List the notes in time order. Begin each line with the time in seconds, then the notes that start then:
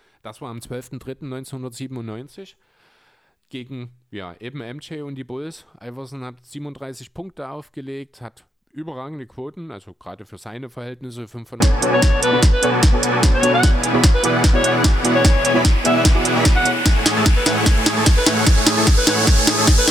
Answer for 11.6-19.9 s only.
Already playing: B3 F#4 A4 D5 G#5, riser
11.61 B3 D4 F#4 A4 C#5, kick, snare, closed hi-hat
11.81 B3 D4 F#4 A4 C#5, closed hi-hat
11.93 C#5
12.01 B3 D4 F#4 A4 C#5, kick, snare, closed hi-hat
12.22 B4, closed hi-hat
12.32 B3 D4 F#4 A4 B4 D5 B5
12.43 kick, snare, closed hi-hat
12.53 B4
12.62 B3 D4 F#4 A4 C#5 D5 G#5, closed hi-hat
12.83 kick, snare, closed hi-hat
12.92 B3 D4 F#4 A4 C#5
13.03 closed hi-hat
13.22 B3 D4 F#4 A4 C#5, kick, snare, closed hi-hat
13.34 C#5
13.42 B3 D4 F#4 A4 C#5, closed hi-hat
13.54 F#5
13.62 B3 E4 F#4 G#4 D5, kick, snare, closed hi-hat
13.83 closed hi-hat
13.93 B3 E4 F#4 G#4 C#5 D5 B5
14.04 kick, snare, closed hi-hat
14.14 B4
14.23 B3 E4 F#4 G#4 B4 D5 F#5, closed hi-hat
14.44 kick, snare, closed hi-hat
14.53 B3 E4 F#4 G#4 C#5 D5
14.64 closed hi-hat
14.83 B3 E4 F#4 G#4 D5, kick, snare, closed hi-hat
15.03 B3 E4 F#4 G#4 D5, closed hi-hat
15.15 C#5
15.23 B3 E4 F#4 G#4 D5, kick, snare, closed hi-hat
15.45 C#5, closed hi-hat
15.54 B3 E4 F#4 G#4 C#5 D5 B5
15.65 kick, snare, closed hi-hat
15.84 B3 E4 F#4 G#4 D5 E5 F#5, closed hi-hat
15.96 E5
16.05 kick, snare, closed hi-hat
16.14 B3 E4 F#4 G#4 D5
16.25 closed hi-hat
16.35 B3 E4 G#4 D5 B5
16.44 B3 E4 F#4 G#4 D5, kick, snare, closed hi-hat
16.56 F#5
16.64 B3 E4 G#4 A4 C#5, closed hi-hat
16.86 A3 E4 G#4 C#5 G#5, kick, snare, closed hi-hat
16.96 A4
17.06 G#4, snare, closed hi-hat
17.16 A3 E4 G#4 A4 C#5 A5
17.26 C#5, kick, snare, closed hi-hat
17.36 A4 B4
17.46 A3 E4 G#4 B4 C#5 F#5, snare, closed hi-hat
17.57 A4
17.66 A3 E4 G#4 C#5 G#5, kick, snare, closed hi-hat
17.77 A4
17.86 G#4, snare, closed hi-hat
17.97 A3 E4 G#4 A4 C#5 A5
18.06 C#5, kick, snare, closed hi-hat
18.17 A4 B4
18.26 A3 E4 G#4 B4 C#5 F#5, snare, closed hi-hat
18.37 A4
18.47 A3 E4 G#4 C#5 G#5, kick, snare, closed hi-hat
18.57 A4
18.67 G#4, snare, closed hi-hat
18.77 A3 E4 G#4 A4 C#5 A5
18.87 C#5, kick, snare, closed hi-hat
18.97 A4 B4
19.07 A3 E4 G#4 B4 C#5 F#5, snare, closed hi-hat
19.18 A4
19.27 C#5, kick, snare, closed hi-hat
19.38 A4
19.47 G#4, snare, closed hi-hat
19.58 A3 E4 G#4 A4 C#5 A5
19.67 C#5, kick, snare, closed hi-hat
19.78 A4 B4